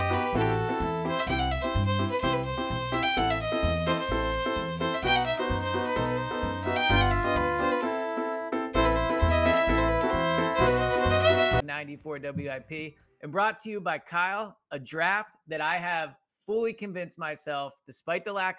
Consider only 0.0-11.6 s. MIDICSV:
0, 0, Header, 1, 5, 480
1, 0, Start_track
1, 0, Tempo, 469851
1, 338, Time_signature, 2, 2, 24, 8
1, 5616, Tempo, 462963
1, 11947, End_track
2, 0, Start_track
2, 0, Title_t, "Violin"
2, 0, Program_c, 0, 40
2, 3, Note_on_c, 0, 75, 87
2, 141, Note_on_c, 0, 71, 99
2, 156, Note_off_c, 0, 75, 0
2, 360, Note_off_c, 0, 71, 0
2, 383, Note_on_c, 0, 69, 90
2, 420, Note_on_c, 0, 67, 74
2, 436, Note_off_c, 0, 69, 0
2, 510, Note_on_c, 0, 69, 85
2, 525, Note_off_c, 0, 67, 0
2, 1078, Note_off_c, 0, 69, 0
2, 1098, Note_on_c, 0, 72, 97
2, 1216, Note_on_c, 0, 76, 98
2, 1232, Note_off_c, 0, 72, 0
2, 1310, Note_off_c, 0, 76, 0
2, 1316, Note_on_c, 0, 79, 100
2, 1425, Note_on_c, 0, 78, 85
2, 1440, Note_off_c, 0, 79, 0
2, 1551, Note_on_c, 0, 76, 83
2, 1566, Note_off_c, 0, 78, 0
2, 1648, Note_on_c, 0, 72, 94
2, 1663, Note_off_c, 0, 76, 0
2, 1889, Note_off_c, 0, 72, 0
2, 1895, Note_on_c, 0, 72, 85
2, 2123, Note_off_c, 0, 72, 0
2, 2153, Note_on_c, 0, 71, 91
2, 2250, Note_off_c, 0, 71, 0
2, 2256, Note_on_c, 0, 72, 104
2, 2381, Note_on_c, 0, 71, 76
2, 2396, Note_off_c, 0, 72, 0
2, 2496, Note_off_c, 0, 71, 0
2, 2502, Note_on_c, 0, 72, 92
2, 2998, Note_on_c, 0, 76, 102
2, 3013, Note_off_c, 0, 72, 0
2, 3096, Note_on_c, 0, 79, 101
2, 3111, Note_off_c, 0, 76, 0
2, 3247, Note_on_c, 0, 78, 101
2, 3262, Note_off_c, 0, 79, 0
2, 3376, Note_on_c, 0, 76, 89
2, 3391, Note_off_c, 0, 78, 0
2, 3481, Note_off_c, 0, 76, 0
2, 3496, Note_on_c, 0, 75, 86
2, 3944, Note_on_c, 0, 72, 101
2, 3960, Note_off_c, 0, 75, 0
2, 3961, Note_on_c, 0, 75, 74
2, 3976, Note_off_c, 0, 72, 0
2, 3999, Note_on_c, 0, 72, 89
2, 4014, Note_off_c, 0, 75, 0
2, 4062, Note_off_c, 0, 72, 0
2, 4072, Note_on_c, 0, 72, 100
2, 4864, Note_off_c, 0, 72, 0
2, 4900, Note_on_c, 0, 72, 84
2, 5047, Note_on_c, 0, 76, 90
2, 5062, Note_off_c, 0, 72, 0
2, 5142, Note_off_c, 0, 76, 0
2, 5148, Note_on_c, 0, 79, 102
2, 5269, Note_on_c, 0, 78, 88
2, 5284, Note_off_c, 0, 79, 0
2, 5370, Note_off_c, 0, 78, 0
2, 5376, Note_on_c, 0, 76, 86
2, 5489, Note_off_c, 0, 76, 0
2, 5506, Note_on_c, 0, 72, 74
2, 5726, Note_off_c, 0, 72, 0
2, 5745, Note_on_c, 0, 72, 83
2, 5967, Note_off_c, 0, 72, 0
2, 6002, Note_on_c, 0, 71, 73
2, 6096, Note_on_c, 0, 72, 81
2, 6112, Note_off_c, 0, 71, 0
2, 6203, Note_off_c, 0, 72, 0
2, 6209, Note_on_c, 0, 71, 77
2, 6311, Note_on_c, 0, 72, 74
2, 6327, Note_off_c, 0, 71, 0
2, 6795, Note_off_c, 0, 72, 0
2, 6801, Note_on_c, 0, 76, 87
2, 6924, Note_on_c, 0, 79, 104
2, 6940, Note_off_c, 0, 76, 0
2, 7187, Note_on_c, 0, 78, 80
2, 7202, Note_off_c, 0, 79, 0
2, 7286, Note_on_c, 0, 76, 76
2, 7301, Note_off_c, 0, 78, 0
2, 7417, Note_off_c, 0, 76, 0
2, 7428, Note_on_c, 0, 75, 79
2, 7550, Note_on_c, 0, 71, 78
2, 7565, Note_off_c, 0, 75, 0
2, 7790, Note_off_c, 0, 71, 0
2, 7800, Note_on_c, 0, 72, 88
2, 7917, Note_on_c, 0, 71, 78
2, 7932, Note_off_c, 0, 72, 0
2, 8013, Note_on_c, 0, 69, 77
2, 8029, Note_off_c, 0, 71, 0
2, 8502, Note_off_c, 0, 69, 0
2, 8979, Note_on_c, 0, 72, 98
2, 9095, Note_on_c, 0, 71, 78
2, 9110, Note_off_c, 0, 72, 0
2, 9206, Note_on_c, 0, 72, 84
2, 9222, Note_off_c, 0, 71, 0
2, 9345, Note_on_c, 0, 71, 74
2, 9361, Note_off_c, 0, 72, 0
2, 9453, Note_on_c, 0, 72, 92
2, 9468, Note_off_c, 0, 71, 0
2, 9550, Note_off_c, 0, 72, 0
2, 9556, Note_on_c, 0, 76, 68
2, 9574, Note_on_c, 0, 75, 82
2, 9589, Note_off_c, 0, 76, 0
2, 9696, Note_off_c, 0, 75, 0
2, 9702, Note_on_c, 0, 76, 109
2, 9816, Note_off_c, 0, 76, 0
2, 9821, Note_on_c, 0, 76, 91
2, 10048, Note_on_c, 0, 72, 82
2, 10064, Note_off_c, 0, 76, 0
2, 10164, Note_on_c, 0, 71, 86
2, 10180, Note_off_c, 0, 72, 0
2, 10292, Note_on_c, 0, 69, 81
2, 10307, Note_off_c, 0, 71, 0
2, 10392, Note_on_c, 0, 72, 106
2, 10407, Note_off_c, 0, 69, 0
2, 10767, Note_off_c, 0, 72, 0
2, 10853, Note_on_c, 0, 72, 93
2, 10979, Note_on_c, 0, 71, 91
2, 10994, Note_off_c, 0, 72, 0
2, 11088, Note_on_c, 0, 72, 81
2, 11103, Note_off_c, 0, 71, 0
2, 11113, Note_on_c, 0, 75, 62
2, 11128, Note_off_c, 0, 72, 0
2, 11216, Note_on_c, 0, 71, 88
2, 11232, Note_off_c, 0, 75, 0
2, 11310, Note_off_c, 0, 71, 0
2, 11317, Note_on_c, 0, 72, 92
2, 11431, Note_on_c, 0, 75, 94
2, 11447, Note_off_c, 0, 72, 0
2, 11539, Note_off_c, 0, 75, 0
2, 11545, Note_on_c, 0, 76, 110
2, 11691, Note_off_c, 0, 76, 0
2, 11696, Note_on_c, 0, 76, 105
2, 11928, Note_off_c, 0, 76, 0
2, 11947, End_track
3, 0, Start_track
3, 0, Title_t, "Accordion"
3, 0, Program_c, 1, 21
3, 0, Note_on_c, 1, 67, 114
3, 356, Note_on_c, 1, 66, 102
3, 362, Note_off_c, 1, 67, 0
3, 828, Note_on_c, 1, 64, 73
3, 844, Note_off_c, 1, 66, 0
3, 1273, Note_off_c, 1, 64, 0
3, 5154, Note_on_c, 1, 63, 83
3, 7063, Note_on_c, 1, 65, 120
3, 7131, Note_off_c, 1, 63, 0
3, 8034, Note_on_c, 1, 64, 91
3, 8056, Note_off_c, 1, 65, 0
3, 8711, Note_off_c, 1, 64, 0
3, 9005, Note_on_c, 1, 64, 112
3, 10901, Note_on_c, 1, 66, 127
3, 10969, Note_off_c, 1, 64, 0
3, 11947, Note_off_c, 1, 66, 0
3, 11947, End_track
4, 0, Start_track
4, 0, Title_t, "Upright piano"
4, 0, Program_c, 2, 0
4, 101, Note_on_c, 2, 63, 65
4, 102, Note_on_c, 2, 59, 72
4, 106, Note_on_c, 2, 66, 75
4, 220, Note_off_c, 2, 59, 0
4, 220, Note_off_c, 2, 63, 0
4, 222, Note_off_c, 2, 66, 0
4, 354, Note_on_c, 2, 60, 66
4, 354, Note_on_c, 2, 64, 70
4, 362, Note_on_c, 2, 69, 77
4, 527, Note_off_c, 2, 60, 0
4, 527, Note_off_c, 2, 64, 0
4, 531, Note_off_c, 2, 69, 0
4, 704, Note_on_c, 2, 69, 71
4, 707, Note_on_c, 2, 64, 46
4, 708, Note_on_c, 2, 60, 56
4, 883, Note_off_c, 2, 69, 0
4, 884, Note_off_c, 2, 64, 0
4, 885, Note_off_c, 2, 60, 0
4, 1070, Note_on_c, 2, 60, 60
4, 1071, Note_on_c, 2, 64, 62
4, 1072, Note_on_c, 2, 67, 66
4, 1186, Note_off_c, 2, 60, 0
4, 1187, Note_off_c, 2, 64, 0
4, 1188, Note_off_c, 2, 67, 0
4, 1322, Note_on_c, 2, 64, 66
4, 1323, Note_on_c, 2, 60, 76
4, 1325, Note_on_c, 2, 67, 75
4, 1493, Note_off_c, 2, 64, 0
4, 1494, Note_off_c, 2, 60, 0
4, 1495, Note_off_c, 2, 67, 0
4, 1671, Note_on_c, 2, 64, 56
4, 1673, Note_on_c, 2, 67, 55
4, 1676, Note_on_c, 2, 60, 55
4, 1848, Note_off_c, 2, 64, 0
4, 1849, Note_off_c, 2, 67, 0
4, 1851, Note_off_c, 2, 60, 0
4, 2032, Note_on_c, 2, 60, 60
4, 2033, Note_on_c, 2, 67, 67
4, 2035, Note_on_c, 2, 64, 59
4, 2149, Note_off_c, 2, 60, 0
4, 2149, Note_off_c, 2, 67, 0
4, 2150, Note_off_c, 2, 64, 0
4, 2281, Note_on_c, 2, 60, 69
4, 2282, Note_on_c, 2, 64, 73
4, 2289, Note_on_c, 2, 67, 81
4, 2453, Note_off_c, 2, 60, 0
4, 2454, Note_off_c, 2, 64, 0
4, 2457, Note_off_c, 2, 67, 0
4, 2630, Note_on_c, 2, 67, 68
4, 2632, Note_on_c, 2, 60, 60
4, 2635, Note_on_c, 2, 64, 46
4, 2808, Note_off_c, 2, 67, 0
4, 2809, Note_off_c, 2, 60, 0
4, 2811, Note_off_c, 2, 64, 0
4, 2984, Note_on_c, 2, 64, 68
4, 2985, Note_on_c, 2, 67, 76
4, 2987, Note_on_c, 2, 60, 64
4, 3105, Note_off_c, 2, 64, 0
4, 3105, Note_off_c, 2, 67, 0
4, 3106, Note_off_c, 2, 60, 0
4, 3234, Note_on_c, 2, 60, 69
4, 3237, Note_on_c, 2, 69, 81
4, 3243, Note_on_c, 2, 64, 66
4, 3410, Note_off_c, 2, 60, 0
4, 3411, Note_off_c, 2, 69, 0
4, 3414, Note_off_c, 2, 64, 0
4, 3595, Note_on_c, 2, 69, 63
4, 3597, Note_on_c, 2, 64, 54
4, 3600, Note_on_c, 2, 60, 61
4, 3770, Note_off_c, 2, 69, 0
4, 3771, Note_off_c, 2, 64, 0
4, 3772, Note_off_c, 2, 60, 0
4, 3953, Note_on_c, 2, 69, 77
4, 3955, Note_on_c, 2, 64, 63
4, 3956, Note_on_c, 2, 60, 64
4, 4069, Note_off_c, 2, 69, 0
4, 4070, Note_off_c, 2, 60, 0
4, 4070, Note_off_c, 2, 64, 0
4, 4202, Note_on_c, 2, 64, 62
4, 4204, Note_on_c, 2, 60, 69
4, 4206, Note_on_c, 2, 69, 81
4, 4373, Note_off_c, 2, 60, 0
4, 4373, Note_off_c, 2, 64, 0
4, 4375, Note_off_c, 2, 69, 0
4, 4550, Note_on_c, 2, 60, 56
4, 4552, Note_on_c, 2, 64, 56
4, 4559, Note_on_c, 2, 69, 69
4, 4726, Note_off_c, 2, 60, 0
4, 4727, Note_off_c, 2, 64, 0
4, 4730, Note_off_c, 2, 69, 0
4, 4906, Note_on_c, 2, 60, 62
4, 4913, Note_on_c, 2, 69, 76
4, 4914, Note_on_c, 2, 64, 58
4, 5023, Note_off_c, 2, 60, 0
4, 5027, Note_off_c, 2, 64, 0
4, 5027, Note_off_c, 2, 69, 0
4, 5144, Note_on_c, 2, 59, 65
4, 5149, Note_on_c, 2, 63, 61
4, 5151, Note_on_c, 2, 66, 84
4, 5321, Note_off_c, 2, 59, 0
4, 5324, Note_off_c, 2, 63, 0
4, 5325, Note_off_c, 2, 66, 0
4, 5506, Note_on_c, 2, 59, 61
4, 5507, Note_on_c, 2, 66, 68
4, 5509, Note_on_c, 2, 63, 53
4, 5682, Note_off_c, 2, 59, 0
4, 5682, Note_off_c, 2, 66, 0
4, 5683, Note_off_c, 2, 63, 0
4, 5865, Note_on_c, 2, 59, 62
4, 5866, Note_on_c, 2, 63, 58
4, 5871, Note_on_c, 2, 66, 70
4, 5983, Note_off_c, 2, 59, 0
4, 5984, Note_off_c, 2, 63, 0
4, 5986, Note_off_c, 2, 66, 0
4, 6097, Note_on_c, 2, 59, 71
4, 6097, Note_on_c, 2, 69, 82
4, 6099, Note_on_c, 2, 63, 69
4, 6280, Note_off_c, 2, 59, 0
4, 6280, Note_off_c, 2, 69, 0
4, 6281, Note_off_c, 2, 63, 0
4, 6457, Note_on_c, 2, 63, 51
4, 6458, Note_on_c, 2, 69, 65
4, 6460, Note_on_c, 2, 59, 61
4, 6641, Note_off_c, 2, 63, 0
4, 6642, Note_off_c, 2, 69, 0
4, 6643, Note_off_c, 2, 59, 0
4, 6818, Note_on_c, 2, 59, 64
4, 6819, Note_on_c, 2, 63, 60
4, 6827, Note_on_c, 2, 66, 67
4, 6943, Note_off_c, 2, 59, 0
4, 6943, Note_off_c, 2, 63, 0
4, 6947, Note_off_c, 2, 66, 0
4, 7065, Note_on_c, 2, 62, 59
4, 7065, Note_on_c, 2, 67, 83
4, 7067, Note_on_c, 2, 59, 71
4, 7247, Note_off_c, 2, 62, 0
4, 7247, Note_off_c, 2, 67, 0
4, 7248, Note_off_c, 2, 59, 0
4, 7422, Note_on_c, 2, 59, 56
4, 7422, Note_on_c, 2, 67, 62
4, 7428, Note_on_c, 2, 62, 51
4, 7605, Note_off_c, 2, 59, 0
4, 7606, Note_off_c, 2, 67, 0
4, 7608, Note_off_c, 2, 62, 0
4, 7786, Note_on_c, 2, 59, 67
4, 7786, Note_on_c, 2, 62, 64
4, 7793, Note_on_c, 2, 67, 74
4, 7908, Note_off_c, 2, 59, 0
4, 7908, Note_off_c, 2, 62, 0
4, 7911, Note_off_c, 2, 67, 0
4, 8030, Note_on_c, 2, 60, 72
4, 8030, Note_on_c, 2, 64, 69
4, 8033, Note_on_c, 2, 69, 67
4, 8210, Note_off_c, 2, 60, 0
4, 8210, Note_off_c, 2, 64, 0
4, 8212, Note_off_c, 2, 69, 0
4, 8385, Note_on_c, 2, 60, 58
4, 8390, Note_on_c, 2, 64, 55
4, 8395, Note_on_c, 2, 69, 64
4, 8568, Note_off_c, 2, 60, 0
4, 8570, Note_off_c, 2, 64, 0
4, 8572, Note_off_c, 2, 69, 0
4, 8751, Note_on_c, 2, 64, 65
4, 8753, Note_on_c, 2, 60, 77
4, 8755, Note_on_c, 2, 69, 89
4, 8870, Note_off_c, 2, 64, 0
4, 8871, Note_off_c, 2, 60, 0
4, 8873, Note_off_c, 2, 69, 0
4, 8988, Note_on_c, 2, 64, 74
4, 8995, Note_on_c, 2, 60, 73
4, 8997, Note_on_c, 2, 69, 87
4, 9169, Note_off_c, 2, 64, 0
4, 9172, Note_off_c, 2, 60, 0
4, 9173, Note_off_c, 2, 69, 0
4, 9344, Note_on_c, 2, 60, 64
4, 9350, Note_on_c, 2, 64, 57
4, 9351, Note_on_c, 2, 69, 65
4, 9526, Note_off_c, 2, 60, 0
4, 9529, Note_off_c, 2, 64, 0
4, 9530, Note_off_c, 2, 69, 0
4, 9716, Note_on_c, 2, 60, 76
4, 9716, Note_on_c, 2, 64, 66
4, 9721, Note_on_c, 2, 69, 79
4, 9832, Note_off_c, 2, 60, 0
4, 9832, Note_off_c, 2, 64, 0
4, 9834, Note_off_c, 2, 69, 0
4, 9959, Note_on_c, 2, 60, 72
4, 9963, Note_on_c, 2, 64, 75
4, 9966, Note_on_c, 2, 69, 85
4, 10133, Note_off_c, 2, 60, 0
4, 10135, Note_off_c, 2, 64, 0
4, 10136, Note_off_c, 2, 69, 0
4, 10316, Note_on_c, 2, 60, 67
4, 10317, Note_on_c, 2, 64, 53
4, 10320, Note_on_c, 2, 66, 68
4, 10491, Note_off_c, 2, 60, 0
4, 10491, Note_off_c, 2, 64, 0
4, 10492, Note_off_c, 2, 66, 0
4, 10675, Note_on_c, 2, 60, 63
4, 10680, Note_on_c, 2, 64, 62
4, 10680, Note_on_c, 2, 69, 88
4, 10789, Note_off_c, 2, 60, 0
4, 10792, Note_off_c, 2, 64, 0
4, 10792, Note_off_c, 2, 69, 0
4, 10912, Note_on_c, 2, 59, 83
4, 10917, Note_on_c, 2, 63, 70
4, 10920, Note_on_c, 2, 66, 89
4, 11087, Note_off_c, 2, 59, 0
4, 11089, Note_off_c, 2, 63, 0
4, 11091, Note_off_c, 2, 66, 0
4, 11269, Note_on_c, 2, 59, 64
4, 11271, Note_on_c, 2, 63, 57
4, 11276, Note_on_c, 2, 66, 67
4, 11445, Note_off_c, 2, 59, 0
4, 11445, Note_off_c, 2, 63, 0
4, 11448, Note_off_c, 2, 66, 0
4, 11624, Note_on_c, 2, 63, 72
4, 11626, Note_on_c, 2, 59, 65
4, 11626, Note_on_c, 2, 66, 68
4, 11741, Note_off_c, 2, 63, 0
4, 11742, Note_off_c, 2, 59, 0
4, 11742, Note_off_c, 2, 66, 0
4, 11871, Note_on_c, 2, 59, 84
4, 11875, Note_on_c, 2, 63, 76
4, 11875, Note_on_c, 2, 66, 90
4, 11947, Note_off_c, 2, 59, 0
4, 11947, Note_off_c, 2, 63, 0
4, 11947, Note_off_c, 2, 66, 0
4, 11947, End_track
5, 0, Start_track
5, 0, Title_t, "Upright bass"
5, 0, Program_c, 3, 32
5, 0, Note_on_c, 3, 42, 88
5, 147, Note_off_c, 3, 42, 0
5, 334, Note_on_c, 3, 33, 87
5, 625, Note_off_c, 3, 33, 0
5, 820, Note_on_c, 3, 40, 92
5, 1109, Note_off_c, 3, 40, 0
5, 1293, Note_on_c, 3, 36, 86
5, 1585, Note_off_c, 3, 36, 0
5, 1786, Note_on_c, 3, 43, 83
5, 2074, Note_off_c, 3, 43, 0
5, 2277, Note_on_c, 3, 36, 92
5, 2562, Note_off_c, 3, 36, 0
5, 2761, Note_on_c, 3, 35, 89
5, 3044, Note_off_c, 3, 35, 0
5, 3236, Note_on_c, 3, 33, 87
5, 3521, Note_off_c, 3, 33, 0
5, 3707, Note_on_c, 3, 40, 96
5, 3994, Note_off_c, 3, 40, 0
5, 4174, Note_on_c, 3, 33, 78
5, 4464, Note_off_c, 3, 33, 0
5, 4658, Note_on_c, 3, 40, 88
5, 4946, Note_off_c, 3, 40, 0
5, 5134, Note_on_c, 3, 35, 78
5, 5422, Note_off_c, 3, 35, 0
5, 5615, Note_on_c, 3, 42, 86
5, 5906, Note_off_c, 3, 42, 0
5, 6097, Note_on_c, 3, 35, 88
5, 6388, Note_off_c, 3, 35, 0
5, 6577, Note_on_c, 3, 42, 83
5, 6869, Note_off_c, 3, 42, 0
5, 7065, Note_on_c, 3, 31, 97
5, 7355, Note_off_c, 3, 31, 0
5, 7535, Note_on_c, 3, 38, 83
5, 7828, Note_off_c, 3, 38, 0
5, 8983, Note_on_c, 3, 33, 91
5, 9272, Note_off_c, 3, 33, 0
5, 9471, Note_on_c, 3, 40, 97
5, 9758, Note_off_c, 3, 40, 0
5, 9943, Note_on_c, 3, 33, 93
5, 10232, Note_off_c, 3, 33, 0
5, 10419, Note_on_c, 3, 40, 87
5, 10708, Note_off_c, 3, 40, 0
5, 10891, Note_on_c, 3, 35, 101
5, 11181, Note_off_c, 3, 35, 0
5, 11375, Note_on_c, 3, 42, 97
5, 11663, Note_off_c, 3, 42, 0
5, 11853, Note_on_c, 3, 35, 98
5, 11947, Note_off_c, 3, 35, 0
5, 11947, End_track
0, 0, End_of_file